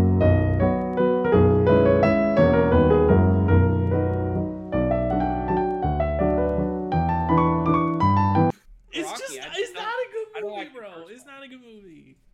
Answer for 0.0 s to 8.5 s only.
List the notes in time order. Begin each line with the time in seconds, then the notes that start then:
Already playing: F#1 F#2 F#3 A#3 F#4
0.21 B0 B1 D#5
0.60 F#3 B3 F#4 C#5
0.97 F#3 B3 F#4 B4
1.25 A#4
1.32 B0 B1 G#4
1.67 G#3 C#4 E4 B4
1.85 C#5
2.03 G#3 C#4 E4 E5
2.37 E1 E2 A#3 C#4 F#4 C#5
2.53 A#4
2.72 D#1 D#2 B3 D#4 F#4 B4
2.90 G#4
3.09 F#1 F#2 G#3 E4 F#4 A#4
3.48 B0 B1 A#4
3.91 F#3 D#4 F#4 B4
4.35 F#3 D#4 F#4
4.72 B1 D5
4.91 E5
5.11 F#3 D4 F#4 F#5
5.20 G5
5.48 F#3 D4 F#4 A5
5.57 G5
5.82 D2 F#5
6.00 E5
6.19 F#3 D4 F#4 D5
6.38 B4
6.57 F#3 D4 F#4
6.92 E2 G5
7.09 A5
7.29 E3 D4 B4 B5
7.37 C#6
7.66 E3 D4 B4 D6
7.74 C#6
8.00 G2 B5
8.17 A5
8.35 E3 B3 B4 G5